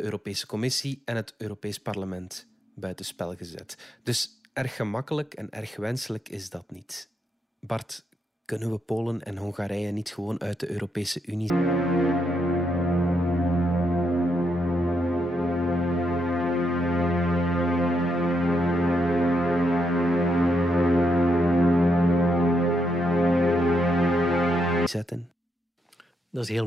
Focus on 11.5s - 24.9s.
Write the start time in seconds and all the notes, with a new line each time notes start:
Already playing: F2 F3 C#4 F4 A#4 F5
12.14 F2 F3 C4 D#5
13.01 G#4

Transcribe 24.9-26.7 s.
zetten? Dat is heel